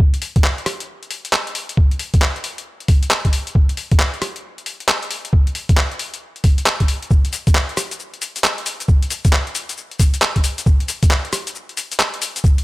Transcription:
0.00 kick loud
0.14 closed hi-hat medium
0.22 open hi-hat loud
0.36 kick loud
0.36 closed hi-hat medium
0.44 clap loud
0.58 closed hi-hat soft
0.66 cross-stick medium
0.66 open hi-hat loud
0.80 closed hi-hat medium
1.03 closed hi-hat soft
1.11 open hi-hat loud
1.25 closed hi-hat medium
1.33 clap loud
1.47 closed hi-hat medium
1.55 open hi-hat loud
1.69 closed hi-hat medium
1.77 kick loud
1.91 closed hi-hat medium
1.99 open hi-hat loud
2.14 kick loud
2.14 closed hi-hat medium
2.22 clap loud
2.36 closed hi-hat soft
2.44 open hi-hat medium
2.58 closed hi-hat medium
2.80 closed hi-hat soft
2.88 kick loud
2.88 open hi-hat loud
3.03 closed hi-hat medium
3.11 clap loud
3.25 kick medium
3.25 closed hi-hat soft
3.33 open hi-hat loud
3.47 closed hi-hat medium
3.55 kick loud
3.69 closed hi-hat medium
3.77 open hi-hat loud
3.91 kick loud
3.91 closed hi-hat medium
3.99 clap loud
4.14 closed hi-hat soft
4.22 cross-stick medium
4.22 open hi-hat medium
4.36 closed hi-hat medium
4.58 closed hi-hat soft
4.66 open hi-hat loud
4.80 closed hi-hat medium
4.88 clap loud
5.03 closed hi-hat soft
5.11 open hi-hat medium
5.25 closed hi-hat medium
5.33 kick loud
5.47 closed hi-hat medium
5.55 open hi-hat loud
5.69 kick loud
5.69 closed hi-hat medium
5.77 clap loud
5.91 closed hi-hat soft
5.99 open hi-hat medium
6.14 closed hi-hat medium
6.36 closed hi-hat soft
6.44 kick loud
6.44 open hi-hat loud
6.58 closed hi-hat medium
6.66 clap loud
6.80 kick medium
6.80 closed hi-hat soft
6.88 open hi-hat medium
7.03 closed hi-hat medium
7.10 kick loud
7.10 shaker soft
7.25 closed hi-hat medium
7.33 open hi-hat loud
7.33 shaker medium
7.47 kick loud
7.47 closed hi-hat medium
7.47 shaker soft
7.55 clap loud
7.55 shaker soft
7.69 closed hi-hat soft
7.77 cross-stick medium
7.77 open hi-hat medium
7.77 shaker medium
7.91 closed hi-hat medium
7.91 shaker soft
7.99 shaker soft
8.14 closed hi-hat soft
8.22 open hi-hat loud
8.22 shaker medium
8.36 closed hi-hat medium
8.36 shaker soft
8.44 clap loud
8.44 shaker soft
8.58 closed hi-hat medium
8.66 open hi-hat medium
8.66 shaker medium
8.80 closed hi-hat medium
8.80 shaker soft
8.88 kick loud
8.88 shaker soft
9.03 closed hi-hat medium
9.10 open hi-hat loud
9.10 shaker medium
9.25 kick loud
9.25 closed hi-hat medium
9.25 shaker soft
9.33 clap loud
9.33 shaker soft
9.47 closed hi-hat soft
9.55 open hi-hat medium
9.55 shaker medium
9.69 closed hi-hat medium
9.69 shaker soft
9.77 shaker soft
9.91 closed hi-hat soft
10.00 kick loud
10.00 open hi-hat loud
10.00 shaker medium
10.14 closed hi-hat medium
10.14 shaker soft
10.22 clap loud
10.22 shaker soft
10.36 kick medium
10.36 closed hi-hat medium
10.44 open hi-hat medium
10.44 shaker medium
10.58 closed hi-hat medium
10.58 shaker soft
10.66 kick loud
10.66 shaker soft
10.80 closed hi-hat medium
10.88 open hi-hat loud
10.88 shaker medium
11.03 kick loud
11.03 closed hi-hat medium
11.03 shaker soft
11.11 clap loud
11.11 shaker soft
11.25 closed hi-hat soft
11.33 cross-stick medium
11.33 open hi-hat loud
11.33 shaker medium
11.47 closed hi-hat medium
11.47 shaker soft
11.55 shaker soft
11.69 closed hi-hat soft
11.77 open hi-hat loud
11.77 shaker medium
11.92 closed hi-hat medium
11.92 shaker soft
11.99 clap loud
11.99 shaker soft
12.14 closed hi-hat medium
12.22 open hi-hat loud
12.22 shaker medium
12.36 closed hi-hat medium
12.36 shaker soft
12.44 kick loud
12.44 shaker soft
12.58 closed hi-hat medium

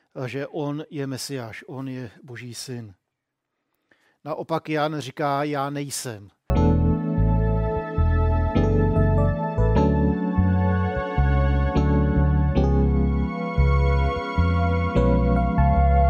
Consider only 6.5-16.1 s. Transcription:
6.50 9.71 A4 medium
6.50 6.75 C#5 medium
6.55 6.89 E1 loud
6.55 7.87 E3 medium
6.55 7.87 A3 medium
6.55 7.87 B3 medium
6.55 7.87 D4 medium
6.55 7.88 A4 medium
6.55 9.72 E5 medium
6.55 12.51 A5 loud
7.18 7.66 A1 medium
7.76 muted fingered electric bass stroke soft
7.98 8.46 E1 medium
8.55 8.89 F#1 medium
8.55 9.54 E3 medium
8.55 9.55 A3 medium
8.55 9.55 B3 medium
8.55 9.55 D4 medium
8.55 8.63 G#4 medium
8.63 9.59 A4 medium
8.96 9.29 F#1 medium
8.96 9.16 E5 medium
9.18 9.55 D5 medium
9.58 9.76 A1 medium
9.58 9.95 B4 medium
9.75 10.09 D2 medium
9.75 11.07 F#3 medium
9.75 11.07 A3 medium
9.75 11.07 C#4 medium
9.75 11.07 D4 medium
9.75 11.08 A4 medium
9.75 12.53 C#5 medium
9.75 12.53 F#5 medium
10.38 10.86 F#2 medium
10.96 muted fingered electric bass stroke soft
11.18 11.66 C#2 medium
11.75 12.09 D2 medium
11.75 12.55 F#3 medium
11.75 12.56 A3 medium
11.75 12.55 C#4 medium
11.75 12.56 D4 medium
11.75 12.56 A4 medium
12.16 12.49 D2 medium
12.55 13.22 C#2 medium
12.55 13.87 F3 medium
12.55 13.87 G#3 medium
12.55 13.87 B3 medium
12.55 13.87 C#4 medium
12.55 12.63 G4 medium
12.55 16.10 B4 medium
12.55 16.10 F5 medium
12.55 16.10 C#6 medium
12.64 13.91 G#4 medium
13.58 14.06 C#2 medium
14.16 muted fingered electric bass stroke soft
14.38 14.86 F2 medium
14.95 15.47 B1 medium
14.95 15.95 F3 medium
14.95 15.95 G#3 medium
14.95 15.95 B3 medium
14.95 15.95 C#4 medium
14.95 15.96 B4 medium
14.95 15.33 C#5 medium
15.36 15.56 F5 medium
15.36 16.10 F5 loud
15.58 15.73 C#2 medium
15.58 16.10 A5 medium
15.76 16.09 C#2 medium

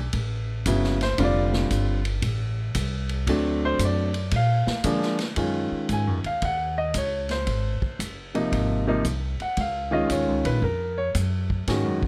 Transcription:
0.00 0.12 B1 medium
0.13 0.64 A1 medium
0.13 kick soft
0.13 ride medium
0.66 1.17 G1 medium
0.66 0.97 C#3 medium
0.66 0.97 F#3 medium
0.66 0.98 B3 medium
0.66 0.98 E4 medium
0.66 kick soft
0.66 hi-hat pedal medium
0.66 ride medium
0.84 snare soft
1.01 1.19 C5 medium
1.01 snare soft
1.01 ride soft
1.18 1.69 F1 medium
1.18 1.98 D3 medium
1.18 1.99 G3 medium
1.18 1.99 C4 medium
1.18 1.99 F4 medium
1.18 kick soft
1.18 ride medium
1.24 1.43 D5 medium
1.53 snare medium
1.71 2.21 G1 medium
1.71 kick soft
1.71 hi-hat pedal medium
1.71 ride medium
2.05 ride soft
2.22 2.73 A1 medium
2.22 kick soft
2.22 ride medium
2.75 3.26 C2 medium
2.75 kick soft
2.75 hi-hat pedal soft
2.75 ride medium
3.09 ride soft
3.27 3.78 D2 medium
3.27 4.08 F#3 medium
3.27 4.09 A3 medium
3.27 4.09 C4 medium
3.27 4.09 D4 medium
3.27 kick soft
3.27 ride medium
3.65 3.81 C5 medium
3.79 4.30 F#2 medium
3.79 kick soft
3.79 hi-hat pedal medium
3.79 ride medium
3.85 4.31 D5 medium
4.14 ride soft
4.31 4.65 A#2 medium
4.31 kick soft
4.31 ride medium
4.36 5.18 F5 medium
4.67 muted upright bass stroke soft
4.67 snare medium
4.84 5.35 D3 medium
4.84 5.16 F3 medium
4.84 5.16 G#3 medium
4.84 5.16 A#3 medium
4.84 5.16 D4 medium
4.84 kick soft
4.84 hi-hat pedal medium
4.84 ride medium
5.02 snare soft
5.19 snare soft
5.19 ride soft
5.36 5.69 F#2 medium
5.36 6.17 D#3 medium
5.36 6.17 G#3 soft
5.36 6.18 C#4 soft
5.36 6.18 F4 medium
5.36 kick soft
5.36 ride medium
5.72 muted upright bass stroke soft
5.89 6.07 G#2 medium
5.89 6.25 G#5 medium
5.89 kick soft
5.89 hi-hat pedal medium
5.89 ride medium
6.07 6.24 F#2 medium
6.24 6.41 D#2 medium
6.24 6.43 F5 medium
6.24 ride soft
6.42 6.93 D#2 medium
6.42 6.78 F#5 medium
6.42 kick soft
6.42 ride medium
6.78 6.95 D#5 medium
6.94 7.45 C#2 medium
6.94 7.30 C#5 medium
6.94 kick soft
6.94 hi-hat pedal medium
6.94 ride medium
7.29 7.96 C5 medium
7.29 snare soft
7.29 ride soft
7.47 7.79 G#1 medium
7.47 kick soft
7.47 ride medium
7.82 muted upright bass stroke soft
7.82 kick soft
7.99 8.50 F#1 medium
7.99 kick soft
7.99 hi-hat pedal medium
7.99 ride medium
8.34 8.84 C3 medium
8.34 8.84 F3 medium
8.34 8.84 A#3 medium
8.34 8.84 D#4 medium
8.34 ride soft
8.52 9.03 G#1 medium
8.52 kick soft
8.52 ride medium
8.87 9.03 C3 medium
8.87 9.04 F3 medium
8.87 9.03 A#3 medium
8.87 9.04 D#4 medium
9.04 9.37 C2 medium
9.04 kick soft
9.04 hi-hat pedal medium
9.04 ride medium
9.40 9.58 F#5 medium
9.40 muted upright bass stroke soft
9.40 ride soft
9.57 10.08 C#2 medium
9.57 9.93 F5 medium
9.57 kick soft
9.57 ride medium
9.91 10.58 D#3 medium
9.91 10.59 G#3 medium
9.91 10.59 C#4 medium
9.91 10.59 F4 medium
9.91 10.10 D#5 medium
10.10 10.27 D#2 medium
10.10 10.45 C#5 medium
10.10 kick soft
10.10 hi-hat pedal medium
10.10 ride medium
10.27 10.44 C#2 medium
10.45 10.61 A#1 medium
10.45 10.62 B4 medium
10.45 ride medium
10.62 11.13 F2 medium
10.62 10.97 A#4 medium
10.62 kick soft
10.98 11.08 C#5 medium
11.15 11.66 F#2 medium
11.15 kick soft
11.15 hi-hat pedal medium
11.15 ride medium
11.50 kick soft
11.67 11.84 G#2 medium
11.67 11.99 D#3 medium
11.67 11.99 G#3 medium
11.67 11.99 C#4 medium
11.67 12.00 F#4 medium
11.67 kick soft
11.67 snare soft
11.67 ride medium
11.84 12.01 F#2 medium
12.02 12.07 D#2 medium
12.02 kick medium

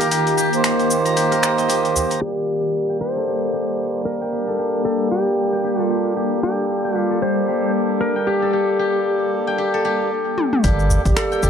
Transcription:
0.00 2.18 D#3 medium
0.00 2.18 A#3 medium
0.00 2.18 F4 medium
0.00 0.11 G4 loud
0.00 2.18 G4 medium
0.00 1.31 A#4 loud
0.00 1.05 A#5 loud
0.00 open hi-hat soft
0.00 shaker soft
0.10 0.49 D#3 medium
0.10 0.49 A#3 medium
0.10 0.37 G4 loud
0.10 0.49 G4 loud
0.10 open hi-hat medium
0.10 shaker soft
0.27 open hi-hat soft
0.27 shaker soft
0.37 1.16 G4 loud
0.37 shaker medium
0.51 2.18 D#3 loud
0.51 2.19 A#3 loud
0.51 2.20 C5 loud
0.51 open hi-hat soft
0.51 shaker soft
0.64 finger snap medium
0.64 open hi-hat medium
0.64 shaker soft
0.80 open hi-hat soft
0.80 shaker soft
0.91 shaker medium
1.05 1.42 A#5 loud
1.05 open hi-hat soft
1.05 shaker soft
1.16 1.68 G4 loud
1.16 open hi-hat medium
1.16 shaker soft
1.32 3.22 A#4 medium
1.32 open hi-hat soft
1.32 shaker soft
1.43 2.10 A#5 medium
1.43 finger snap medium
1.43 shaker medium
1.58 3.36 D#5 medium
1.58 open hi-hat soft
1.58 shaker soft
1.68 2.21 G4 medium
1.68 open hi-hat medium
1.68 shaker soft
1.85 open hi-hat soft
1.85 shaker soft
1.96 udu medium
1.96 shaker medium
2.10 3.22 A#5 medium
2.10 open hi-hat soft
2.10 shaker soft
2.20 6.39 G3 medium
2.20 10.07 G3 medium
2.20 6.40 A#3 medium
2.20 10.07 A#3 medium
2.20 10.07 D4 medium
2.20 2.97 G4 medium
2.20 6.41 A#4 medium
2.20 10.07 A5 medium
2.89 4.21 G5 medium
3.01 3.26 G4 medium
3.01 4.05 C5 medium
3.16 4.47 A4 medium
3.27 3.53 G4 medium
3.53 4.32 G4 medium
4.05 4.81 A#4 medium
4.21 5.52 G5 medium
4.32 4.58 G4 medium
4.47 5.78 A4 medium
4.59 4.84 G4 medium
4.85 5.63 G4 medium
4.85 5.11 A4 medium
5.11 5.82 G4 medium
5.53 6.84 G5 medium
5.64 5.90 G4 medium
5.79 6.13 F4 medium
5.79 7.10 A4 medium
5.90 6.16 G4 medium
6.16 6.95 G4 medium
6.41 10.10 G3 medium
6.41 10.11 A#3 medium
6.41 6.98 G4 medium
6.45 10.12 A4 medium
6.84 8.15 G5 medium
6.95 7.18 F4 medium
6.95 7.21 G4 medium
7.11 8.42 A4 medium
7.22 7.48 G4 medium
7.22 7.71 C5 loud
7.48 8.26 G4 medium
8.01 8.28 A#4 loud
8.16 9.47 G5 medium
8.27 8.53 G4 medium
8.27 10.07 G4 medium
8.42 9.73 A4 medium
8.53 8.79 G4 medium
8.79 9.58 G4 medium
9.47 11.03 G5 medium
9.58 9.84 G4 medium
9.74 11.49 A4 medium
9.85 10.63 G4 loud
10.38 high tom medium
10.53 mid tom medium
10.62 10.99 G1 loud
10.62 11.01 G3 medium
10.62 11.49 G3 medium
10.62 11.02 A#3 medium
10.62 11.49 A#3 medium
10.62 11.49 D4 medium
10.62 11.42 G4 medium
10.62 11.02 A4 loud
10.62 11.49 A5 medium
10.62 kick loud
10.62 open hi-hat medium
10.62 shaker soft
10.79 shaker soft
10.90 udu medium
10.90 shaker medium
11.03 11.13 G1 medium
11.03 11.49 G3 medium
11.03 11.49 A#3 medium
11.03 kick loud
11.03 open hi-hat soft
11.03 shaker soft
11.07 11.49 G4 medium
11.17 11.49 A4 medium
11.17 finger snap medium
11.17 open hi-hat medium
11.17 shaker soft
11.32 11.49 G5 loud
11.32 shaker soft
11.43 11.49 G1 medium
11.43 11.49 G4 loud
11.43 kick loud
11.43 shaker medium

